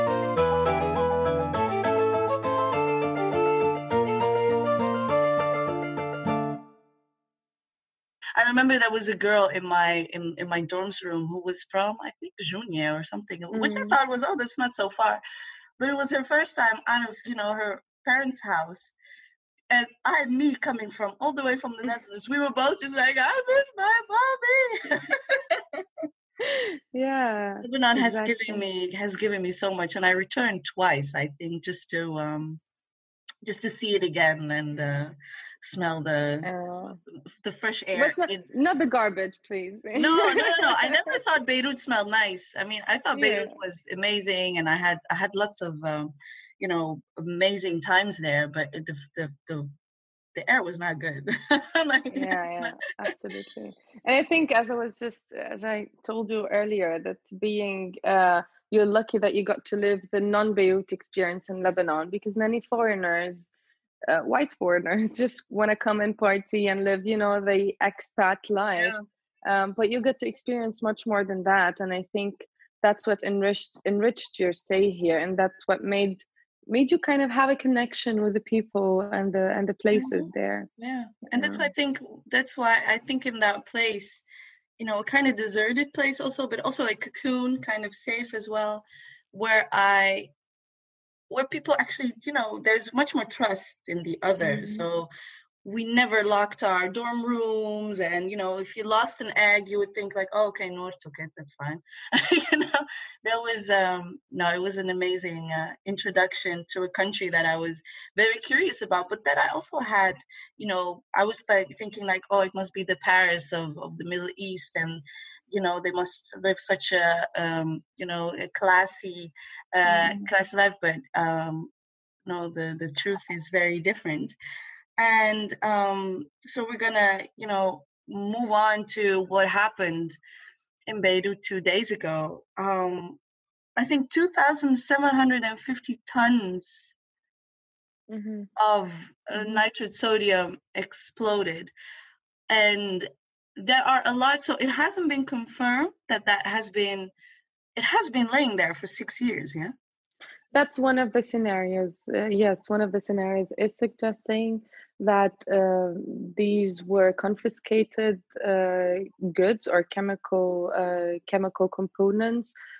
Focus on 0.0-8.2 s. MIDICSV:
0, 0, Header, 1, 5, 480
1, 0, Start_track
1, 0, Tempo, 588813
1, 298, Time_signature, 2, 2, 24, 8
1, 6698, End_track
2, 0, Start_track
2, 0, Title_t, "Quena"
2, 0, Program_c, 0, 77
2, 58, Note_on_c, 0, 84, 76
2, 299, Note_off_c, 0, 84, 0
2, 304, Note_on_c, 0, 83, 77
2, 526, Note_off_c, 0, 83, 0
2, 546, Note_on_c, 0, 79, 70
2, 666, Note_on_c, 0, 80, 65
2, 678, Note_off_c, 0, 79, 0
2, 782, Note_on_c, 0, 84, 67
2, 794, Note_off_c, 0, 80, 0
2, 821, Note_on_c, 0, 83, 73
2, 829, Note_off_c, 0, 84, 0
2, 1044, Note_off_c, 0, 83, 0
2, 1258, Note_on_c, 0, 81, 77
2, 1372, Note_off_c, 0, 81, 0
2, 1384, Note_on_c, 0, 79, 65
2, 1496, Note_off_c, 0, 79, 0
2, 1505, Note_on_c, 0, 82, 69
2, 1533, Note_on_c, 0, 81, 75
2, 1541, Note_off_c, 0, 82, 0
2, 1841, Note_off_c, 0, 81, 0
2, 1870, Note_on_c, 0, 85, 67
2, 1918, Note_off_c, 0, 85, 0
2, 1983, Note_on_c, 0, 84, 74
2, 2226, Note_on_c, 0, 81, 74
2, 2238, Note_off_c, 0, 84, 0
2, 2467, Note_off_c, 0, 81, 0
2, 2588, Note_on_c, 0, 79, 64
2, 2699, Note_off_c, 0, 79, 0
2, 2712, Note_on_c, 0, 81, 67
2, 3045, Note_off_c, 0, 81, 0
2, 3187, Note_on_c, 0, 82, 75
2, 3299, Note_off_c, 0, 82, 0
2, 3314, Note_on_c, 0, 81, 65
2, 3435, Note_on_c, 0, 83, 69
2, 3447, Note_off_c, 0, 81, 0
2, 3468, Note_on_c, 0, 82, 75
2, 3476, Note_off_c, 0, 83, 0
2, 3791, Note_off_c, 0, 82, 0
2, 3799, Note_on_c, 0, 86, 71
2, 3905, Note_off_c, 0, 86, 0
2, 3928, Note_on_c, 0, 84, 66
2, 4161, Note_on_c, 0, 86, 70
2, 4173, Note_off_c, 0, 84, 0
2, 4633, Note_off_c, 0, 86, 0
2, 6698, End_track
3, 0, Start_track
3, 0, Title_t, "Charango"
3, 0, Program_c, 1, 24
3, 52, Note_on_c, 1, 70, 53
3, 56, Note_on_c, 1, 74, 56
3, 65, Note_on_c, 1, 77, 61
3, 171, Note_off_c, 1, 77, 0
3, 175, Note_off_c, 1, 70, 0
3, 177, Note_off_c, 1, 74, 0
3, 180, Note_on_c, 1, 77, 47
3, 191, Note_on_c, 1, 74, 40
3, 293, Note_off_c, 1, 74, 0
3, 296, Note_off_c, 1, 77, 0
3, 296, Note_on_c, 1, 71, 66
3, 300, Note_on_c, 1, 64, 64
3, 300, Note_on_c, 1, 76, 67
3, 304, Note_on_c, 1, 80, 70
3, 305, Note_on_c, 1, 74, 73
3, 409, Note_off_c, 1, 80, 0
3, 415, Note_off_c, 1, 74, 0
3, 418, Note_off_c, 1, 71, 0
3, 419, Note_on_c, 1, 80, 47
3, 420, Note_off_c, 1, 64, 0
3, 420, Note_off_c, 1, 76, 0
3, 424, Note_on_c, 1, 74, 42
3, 430, Note_on_c, 1, 64, 37
3, 528, Note_off_c, 1, 64, 0
3, 529, Note_off_c, 1, 74, 0
3, 530, Note_off_c, 1, 80, 0
3, 532, Note_on_c, 1, 71, 73
3, 534, Note_on_c, 1, 76, 81
3, 537, Note_on_c, 1, 64, 71
3, 539, Note_on_c, 1, 74, 82
3, 540, Note_on_c, 1, 80, 84
3, 644, Note_off_c, 1, 80, 0
3, 646, Note_off_c, 1, 74, 0
3, 649, Note_off_c, 1, 64, 0
3, 649, Note_off_c, 1, 76, 0
3, 650, Note_off_c, 1, 71, 0
3, 654, Note_on_c, 1, 80, 55
3, 656, Note_on_c, 1, 74, 50
3, 659, Note_on_c, 1, 64, 56
3, 659, Note_on_c, 1, 76, 54
3, 660, Note_on_c, 1, 71, 48
3, 760, Note_off_c, 1, 76, 0
3, 765, Note_off_c, 1, 64, 0
3, 769, Note_on_c, 1, 76, 48
3, 770, Note_off_c, 1, 74, 0
3, 773, Note_off_c, 1, 80, 0
3, 775, Note_on_c, 1, 64, 56
3, 780, Note_on_c, 1, 74, 55
3, 781, Note_off_c, 1, 71, 0
3, 783, Note_on_c, 1, 80, 62
3, 887, Note_off_c, 1, 80, 0
3, 895, Note_off_c, 1, 74, 0
3, 896, Note_off_c, 1, 76, 0
3, 897, Note_on_c, 1, 80, 48
3, 898, Note_off_c, 1, 64, 0
3, 904, Note_on_c, 1, 74, 42
3, 908, Note_on_c, 1, 64, 36
3, 1010, Note_off_c, 1, 64, 0
3, 1016, Note_off_c, 1, 74, 0
3, 1016, Note_on_c, 1, 76, 55
3, 1020, Note_off_c, 1, 80, 0
3, 1020, Note_on_c, 1, 64, 55
3, 1026, Note_on_c, 1, 74, 58
3, 1028, Note_on_c, 1, 80, 60
3, 1122, Note_off_c, 1, 80, 0
3, 1130, Note_off_c, 1, 74, 0
3, 1132, Note_on_c, 1, 80, 47
3, 1135, Note_off_c, 1, 64, 0
3, 1140, Note_off_c, 1, 76, 0
3, 1140, Note_on_c, 1, 74, 46
3, 1145, Note_on_c, 1, 64, 37
3, 1245, Note_off_c, 1, 64, 0
3, 1250, Note_on_c, 1, 73, 68
3, 1254, Note_on_c, 1, 64, 71
3, 1255, Note_off_c, 1, 80, 0
3, 1256, Note_on_c, 1, 76, 77
3, 1257, Note_off_c, 1, 74, 0
3, 1258, Note_on_c, 1, 81, 74
3, 1260, Note_on_c, 1, 69, 67
3, 1361, Note_off_c, 1, 81, 0
3, 1370, Note_off_c, 1, 69, 0
3, 1371, Note_on_c, 1, 81, 46
3, 1375, Note_off_c, 1, 64, 0
3, 1377, Note_off_c, 1, 73, 0
3, 1380, Note_off_c, 1, 76, 0
3, 1380, Note_on_c, 1, 69, 41
3, 1385, Note_on_c, 1, 64, 39
3, 1492, Note_off_c, 1, 64, 0
3, 1493, Note_off_c, 1, 69, 0
3, 1494, Note_off_c, 1, 81, 0
3, 1496, Note_on_c, 1, 73, 73
3, 1499, Note_on_c, 1, 76, 74
3, 1502, Note_on_c, 1, 64, 77
3, 1503, Note_on_c, 1, 69, 78
3, 1504, Note_on_c, 1, 81, 80
3, 1603, Note_off_c, 1, 81, 0
3, 1608, Note_off_c, 1, 69, 0
3, 1610, Note_off_c, 1, 64, 0
3, 1611, Note_off_c, 1, 76, 0
3, 1613, Note_on_c, 1, 81, 60
3, 1615, Note_off_c, 1, 73, 0
3, 1618, Note_on_c, 1, 69, 55
3, 1619, Note_on_c, 1, 64, 53
3, 1621, Note_on_c, 1, 76, 51
3, 1625, Note_on_c, 1, 73, 48
3, 1725, Note_off_c, 1, 76, 0
3, 1730, Note_off_c, 1, 64, 0
3, 1733, Note_off_c, 1, 69, 0
3, 1735, Note_on_c, 1, 76, 50
3, 1736, Note_off_c, 1, 81, 0
3, 1740, Note_on_c, 1, 64, 54
3, 1742, Note_on_c, 1, 69, 56
3, 1745, Note_off_c, 1, 73, 0
3, 1746, Note_on_c, 1, 81, 57
3, 1844, Note_off_c, 1, 81, 0
3, 1851, Note_off_c, 1, 69, 0
3, 1854, Note_on_c, 1, 81, 46
3, 1856, Note_off_c, 1, 64, 0
3, 1860, Note_off_c, 1, 76, 0
3, 1861, Note_on_c, 1, 69, 43
3, 1865, Note_on_c, 1, 64, 38
3, 1972, Note_off_c, 1, 64, 0
3, 1978, Note_off_c, 1, 69, 0
3, 1978, Note_on_c, 1, 76, 55
3, 1980, Note_off_c, 1, 81, 0
3, 1982, Note_on_c, 1, 64, 53
3, 1988, Note_on_c, 1, 69, 59
3, 1990, Note_on_c, 1, 81, 60
3, 2089, Note_off_c, 1, 81, 0
3, 2094, Note_off_c, 1, 69, 0
3, 2099, Note_on_c, 1, 81, 48
3, 2100, Note_off_c, 1, 64, 0
3, 2102, Note_off_c, 1, 76, 0
3, 2103, Note_on_c, 1, 69, 45
3, 2110, Note_on_c, 1, 64, 43
3, 2207, Note_off_c, 1, 69, 0
3, 2213, Note_off_c, 1, 64, 0
3, 2217, Note_on_c, 1, 69, 68
3, 2221, Note_on_c, 1, 74, 65
3, 2223, Note_off_c, 1, 81, 0
3, 2223, Note_on_c, 1, 77, 74
3, 2324, Note_off_c, 1, 77, 0
3, 2334, Note_on_c, 1, 77, 43
3, 2335, Note_off_c, 1, 74, 0
3, 2342, Note_off_c, 1, 69, 0
3, 2345, Note_on_c, 1, 74, 41
3, 2449, Note_off_c, 1, 74, 0
3, 2456, Note_off_c, 1, 77, 0
3, 2457, Note_on_c, 1, 69, 71
3, 2458, Note_on_c, 1, 74, 76
3, 2466, Note_on_c, 1, 77, 75
3, 2562, Note_off_c, 1, 77, 0
3, 2571, Note_off_c, 1, 69, 0
3, 2571, Note_off_c, 1, 74, 0
3, 2572, Note_on_c, 1, 77, 55
3, 2580, Note_on_c, 1, 74, 56
3, 2581, Note_on_c, 1, 69, 52
3, 2689, Note_off_c, 1, 69, 0
3, 2694, Note_off_c, 1, 74, 0
3, 2698, Note_on_c, 1, 69, 48
3, 2700, Note_off_c, 1, 77, 0
3, 2704, Note_on_c, 1, 74, 60
3, 2708, Note_on_c, 1, 77, 59
3, 2807, Note_off_c, 1, 77, 0
3, 2817, Note_on_c, 1, 77, 54
3, 2818, Note_off_c, 1, 74, 0
3, 2823, Note_off_c, 1, 69, 0
3, 2828, Note_on_c, 1, 74, 38
3, 2932, Note_off_c, 1, 74, 0
3, 2934, Note_on_c, 1, 69, 58
3, 2937, Note_off_c, 1, 77, 0
3, 2941, Note_on_c, 1, 74, 63
3, 2947, Note_on_c, 1, 77, 60
3, 3045, Note_off_c, 1, 77, 0
3, 3055, Note_on_c, 1, 77, 46
3, 3058, Note_off_c, 1, 74, 0
3, 3061, Note_off_c, 1, 69, 0
3, 3067, Note_on_c, 1, 74, 41
3, 3173, Note_off_c, 1, 74, 0
3, 3179, Note_off_c, 1, 77, 0
3, 3182, Note_on_c, 1, 70, 68
3, 3183, Note_on_c, 1, 74, 73
3, 3188, Note_on_c, 1, 77, 77
3, 3289, Note_off_c, 1, 77, 0
3, 3299, Note_on_c, 1, 77, 48
3, 3301, Note_off_c, 1, 74, 0
3, 3304, Note_off_c, 1, 70, 0
3, 3311, Note_on_c, 1, 74, 40
3, 3420, Note_off_c, 1, 74, 0
3, 3423, Note_off_c, 1, 77, 0
3, 3423, Note_on_c, 1, 70, 73
3, 3430, Note_on_c, 1, 74, 73
3, 3432, Note_on_c, 1, 77, 82
3, 3536, Note_off_c, 1, 77, 0
3, 3540, Note_off_c, 1, 74, 0
3, 3544, Note_off_c, 1, 70, 0
3, 3546, Note_on_c, 1, 77, 58
3, 3550, Note_on_c, 1, 74, 54
3, 3553, Note_on_c, 1, 70, 48
3, 3655, Note_off_c, 1, 70, 0
3, 3663, Note_off_c, 1, 74, 0
3, 3665, Note_on_c, 1, 70, 58
3, 3667, Note_off_c, 1, 77, 0
3, 3673, Note_on_c, 1, 74, 58
3, 3680, Note_on_c, 1, 77, 61
3, 3773, Note_off_c, 1, 77, 0
3, 3783, Note_on_c, 1, 77, 48
3, 3785, Note_off_c, 1, 74, 0
3, 3786, Note_off_c, 1, 70, 0
3, 3795, Note_on_c, 1, 74, 41
3, 3901, Note_off_c, 1, 74, 0
3, 3905, Note_off_c, 1, 77, 0
3, 3908, Note_on_c, 1, 70, 52
3, 3911, Note_on_c, 1, 74, 58
3, 3920, Note_on_c, 1, 77, 61
3, 4019, Note_off_c, 1, 77, 0
3, 4027, Note_off_c, 1, 70, 0
3, 4029, Note_off_c, 1, 74, 0
3, 4029, Note_on_c, 1, 77, 49
3, 4040, Note_on_c, 1, 74, 37
3, 4144, Note_off_c, 1, 74, 0
3, 4147, Note_on_c, 1, 69, 67
3, 4148, Note_off_c, 1, 77, 0
3, 4154, Note_on_c, 1, 74, 68
3, 4157, Note_on_c, 1, 77, 70
3, 4260, Note_off_c, 1, 77, 0
3, 4267, Note_off_c, 1, 69, 0
3, 4270, Note_off_c, 1, 74, 0
3, 4270, Note_on_c, 1, 77, 47
3, 4281, Note_on_c, 1, 74, 42
3, 4388, Note_off_c, 1, 77, 0
3, 4391, Note_off_c, 1, 74, 0
3, 4393, Note_on_c, 1, 69, 67
3, 4400, Note_on_c, 1, 74, 71
3, 4402, Note_on_c, 1, 77, 83
3, 4502, Note_off_c, 1, 77, 0
3, 4505, Note_off_c, 1, 74, 0
3, 4509, Note_off_c, 1, 69, 0
3, 4512, Note_on_c, 1, 77, 56
3, 4515, Note_on_c, 1, 74, 59
3, 4521, Note_on_c, 1, 69, 53
3, 4617, Note_off_c, 1, 69, 0
3, 4621, Note_off_c, 1, 74, 0
3, 4627, Note_on_c, 1, 69, 53
3, 4629, Note_off_c, 1, 77, 0
3, 4631, Note_on_c, 1, 74, 53
3, 4638, Note_on_c, 1, 77, 60
3, 4738, Note_off_c, 1, 77, 0
3, 4746, Note_off_c, 1, 69, 0
3, 4748, Note_off_c, 1, 74, 0
3, 4748, Note_on_c, 1, 77, 55
3, 4759, Note_on_c, 1, 74, 41
3, 4864, Note_off_c, 1, 74, 0
3, 4866, Note_off_c, 1, 77, 0
3, 4868, Note_on_c, 1, 69, 64
3, 4874, Note_on_c, 1, 74, 61
3, 4881, Note_on_c, 1, 77, 67
3, 4986, Note_off_c, 1, 69, 0
3, 4986, Note_off_c, 1, 77, 0
3, 4989, Note_off_c, 1, 74, 0
3, 4996, Note_on_c, 1, 77, 51
3, 5005, Note_on_c, 1, 74, 43
3, 5109, Note_on_c, 1, 69, 62
3, 5110, Note_off_c, 1, 77, 0
3, 5111, Note_off_c, 1, 74, 0
3, 5121, Note_on_c, 1, 74, 75
3, 5130, Note_on_c, 1, 77, 72
3, 5298, Note_off_c, 1, 69, 0
3, 5304, Note_off_c, 1, 74, 0
3, 5309, Note_off_c, 1, 77, 0
3, 6698, End_track
4, 0, Start_track
4, 0, Title_t, "Pan flute"
4, 0, Program_c, 2, 75
4, 0, Note_on_c, 2, 74, 93
4, 70, Note_on_c, 2, 72, 90
4, 82, Note_off_c, 2, 74, 0
4, 295, Note_off_c, 2, 72, 0
4, 300, Note_on_c, 2, 71, 93
4, 524, Note_off_c, 2, 71, 0
4, 540, Note_on_c, 2, 67, 80
4, 658, Note_on_c, 2, 68, 78
4, 670, Note_off_c, 2, 67, 0
4, 779, Note_on_c, 2, 71, 86
4, 791, Note_off_c, 2, 68, 0
4, 1142, Note_off_c, 2, 71, 0
4, 1263, Note_on_c, 2, 69, 83
4, 1375, Note_off_c, 2, 69, 0
4, 1388, Note_on_c, 2, 67, 84
4, 1495, Note_off_c, 2, 67, 0
4, 1500, Note_on_c, 2, 69, 90
4, 1838, Note_off_c, 2, 69, 0
4, 1866, Note_on_c, 2, 73, 81
4, 1915, Note_off_c, 2, 73, 0
4, 1984, Note_on_c, 2, 72, 83
4, 2224, Note_on_c, 2, 69, 82
4, 2237, Note_off_c, 2, 72, 0
4, 2466, Note_off_c, 2, 69, 0
4, 2587, Note_on_c, 2, 67, 77
4, 2699, Note_off_c, 2, 67, 0
4, 2710, Note_on_c, 2, 69, 80
4, 2998, Note_off_c, 2, 69, 0
4, 3185, Note_on_c, 2, 70, 84
4, 3298, Note_off_c, 2, 70, 0
4, 3310, Note_on_c, 2, 69, 75
4, 3428, Note_on_c, 2, 70, 82
4, 3441, Note_off_c, 2, 69, 0
4, 3784, Note_off_c, 2, 70, 0
4, 3789, Note_on_c, 2, 74, 82
4, 3900, Note_off_c, 2, 74, 0
4, 3911, Note_on_c, 2, 72, 82
4, 4153, Note_on_c, 2, 74, 85
4, 4165, Note_off_c, 2, 72, 0
4, 4629, Note_off_c, 2, 74, 0
4, 6698, End_track
5, 0, Start_track
5, 0, Title_t, "Nylon-string guitar"
5, 0, Program_c, 3, 24
5, 0, Note_on_c, 3, 46, 67
5, 55, Note_on_c, 3, 62, 53
5, 269, Note_off_c, 3, 46, 0
5, 290, Note_off_c, 3, 62, 0
5, 296, Note_on_c, 3, 40, 64
5, 538, Note_on_c, 3, 50, 45
5, 773, Note_off_c, 3, 50, 0
5, 781, Note_on_c, 3, 56, 53
5, 1015, Note_off_c, 3, 56, 0
5, 1020, Note_on_c, 3, 50, 50
5, 1233, Note_off_c, 3, 40, 0
5, 1255, Note_off_c, 3, 50, 0
5, 1267, Note_on_c, 3, 45, 62
5, 1509, Note_on_c, 3, 61, 48
5, 1740, Note_off_c, 3, 61, 0
5, 1753, Note_on_c, 3, 64, 48
5, 1983, Note_off_c, 3, 64, 0
5, 1994, Note_on_c, 3, 61, 52
5, 2199, Note_off_c, 3, 45, 0
5, 2223, Note_off_c, 3, 61, 0
5, 2226, Note_on_c, 3, 50, 60
5, 2476, Note_on_c, 3, 62, 49
5, 2705, Note_off_c, 3, 62, 0
5, 2717, Note_on_c, 3, 65, 51
5, 2945, Note_off_c, 3, 65, 0
5, 2953, Note_on_c, 3, 62, 51
5, 3159, Note_off_c, 3, 50, 0
5, 3183, Note_off_c, 3, 62, 0
5, 3190, Note_on_c, 3, 46, 61
5, 3423, Note_on_c, 3, 58, 48
5, 3657, Note_on_c, 3, 62, 49
5, 3658, Note_off_c, 3, 58, 0
5, 3895, Note_off_c, 3, 62, 0
5, 3900, Note_on_c, 3, 58, 52
5, 4120, Note_off_c, 3, 46, 0
5, 4136, Note_off_c, 3, 58, 0
5, 4143, Note_on_c, 3, 50, 64
5, 4380, Note_on_c, 3, 62, 47
5, 4615, Note_off_c, 3, 62, 0
5, 4623, Note_on_c, 3, 65, 49
5, 4857, Note_off_c, 3, 65, 0
5, 4869, Note_on_c, 3, 62, 51
5, 5074, Note_off_c, 3, 50, 0
5, 5087, Note_off_c, 3, 62, 0
5, 5092, Note_on_c, 3, 50, 52
5, 5098, Note_on_c, 3, 57, 45
5, 5100, Note_on_c, 3, 69, 45
5, 5102, Note_on_c, 3, 62, 46
5, 5107, Note_on_c, 3, 77, 48
5, 5108, Note_on_c, 3, 74, 56
5, 5322, Note_off_c, 3, 50, 0
5, 5322, Note_off_c, 3, 57, 0
5, 5323, Note_off_c, 3, 62, 0
5, 5324, Note_off_c, 3, 69, 0
5, 5328, Note_off_c, 3, 77, 0
5, 5329, Note_off_c, 3, 74, 0
5, 6698, End_track
0, 0, End_of_file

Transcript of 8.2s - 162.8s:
i remember there was a girl in my in, in my dorms room who was from i think Junia or something which i Mm. thought was oh that's not so far but it was her first time out of you know her parents house and I, me coming from all the way from the Netherlands, we were both just like, I miss my mommy. yeah Lebanon has given me has given me so much, and I returned twice. I think just to um, just to see it again and uh, smell the uh, the fresh air. not, in- not the garbage please no, no, no, no. I never thought Beirut smelled nice. I mean, I thought Beirut Yeah. was amazing, and I had I had lots of um, you know amazing times there, but the the the the air was not good. like, yeah yeah not- absolutely and i think as i was just as i told you earlier that being uh you're lucky that you got to live the non-beirut experience in lebanon because many foreigners uh, white foreigners just want to come and party and live you know the expat life yeah. um, but you get to experience much more than that and i think that's what enriched enriched your stay here and that's what made made you kind of have a connection with the people and the and the places there Yeah, and that's I think that's why I think in that place, you know, a kind of deserted place also, but also a cocoon, kind of safe as well, where I, where people actually, you know, there's much more trust in the other. Mhm. So we never locked our dorm rooms and you know if you lost an egg you would think like oh okay Noor took it that's fine you know that was um no it was an amazing uh, introduction to a country that i was very curious about but that i also had you know i was like thinking like oh it must be the paris of, of the middle east and you know they must live such a um you know a classy uh mm. class life but um no the the truth is very different and um, so we're gonna, you know, move on to what happened in Beirut two days ago. Um, I think 2,750 tons mm-hmm. of uh, nitrate sodium exploded, and there are a lot. So it hasn't been confirmed that that has been. It has been laying there for six years. Yeah. That's one of the scenarios. Uh, yes, one of the scenarios is suggesting that uh, these were confiscated uh, goods or chemical uh, chemical components